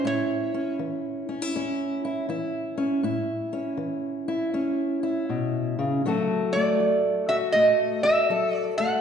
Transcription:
0.00 0.54 C#4 medium
0.04 0.74 A2 medium
0.04 1.28 E4 medium
0.04 0.76 C#5 medium
0.54 1.29 C#4 medium
0.79 1.49 E3 medium
1.29 1.42 C#4 medium
1.42 2.03 E4 medium
1.55 2.24 E2 medium
1.55 2.76 C#4 medium
2.05 2.28 E4 medium
2.29 2.98 E3 medium
2.29 3.01 E4 medium
2.78 3.00 C#4 medium
3.03 3.73 A2 medium
3.03 4.27 E4 medium
3.53 4.53 C#4 medium
3.77 4.47 E3 medium
4.28 5.02 E4 medium
4.54 5.23 E2 medium
4.54 6.00 C#4 medium
5.03 6.00 E4 medium
5.29 5.78 B2 medium
5.79 6.04 C#3 medium
6.05 6.74 D3 medium
6.05 6.80 F#3 medium
6.05 6.55 A3 medium
6.05 7.29 F#4 medium
6.05 8.30 A4 medium
6.53 7.54 A3 medium
6.53 7.30 D5 medium
6.80 7.49 F#3 medium
7.29 8.04 F#4 medium
7.29 7.35 E5 medium
7.52 8.23 A2 medium
7.52 8.79 A3 medium
7.52 8.03 D#5 medium
8.03 9.00 F#4 medium
8.03 8.55 E5 medium
8.30 8.99 F#3 medium
8.30 9.00 A4 medium
8.55 8.74 D5 medium
8.78 9.00 A3 medium
8.78 9.00 F#5 medium

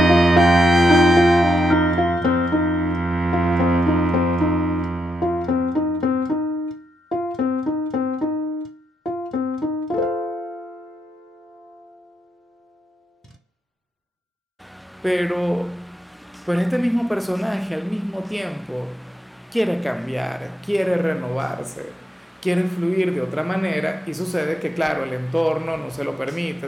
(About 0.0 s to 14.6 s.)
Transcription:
0.00 2.22 F2 medium
0.00 0.36 G4 loud
0.00 0.39 D#5 medium
0.00 0.88 G6 medium
0.00 1.74 A#6 medium
0.09 0.28 F4 medium
0.36 0.74 F4 medium
0.36 1.72 G5 medium
0.62 1.45 F4 medium
0.90 1.09 D#4 medium
0.90 2.48 G6 soft
1.17 1.54 F4 medium
1.44 1.98 D#4 medium
1.70 1.90 D#4 medium
1.70 2.48 F6 medium
1.98 2.17 F4 medium
2.24 5.99 F2 medium
2.24 2.43 C4 medium
2.52 2.90 D#4 medium
3.33 3.52 F4 medium
3.60 3.78 C4 medium
3.86 4.05 D#4 medium
4.14 4.33 C4 medium
4.40 4.78 D#4 medium
5.22 5.41 F4 medium
5.48 5.67 C4 medium
5.75 5.94 D#4 soft
6.03 6.22 C4 medium
6.30 6.67 D#4 medium
7.11 7.30 F4 medium
7.39 7.58 C4 medium
7.66 7.85 D#4 soft
7.94 8.13 C4 medium
8.21 8.60 D#4 soft
9.06 9.25 F4 soft
9.33 9.53 C4 medium
9.62 9.82 D#4 soft
9.90 13.19 F4 soft
9.90 13.22 A4 soft
9.98 13.26 C5 soft
10.02 13.31 F5 soft

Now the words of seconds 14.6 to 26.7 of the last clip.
pero, pero este mismo personaje al mismo tiempo quiere cambiar, quiere renovarse, quiere fluir de otra manera y sucede que claro, el entorno no se lo permite,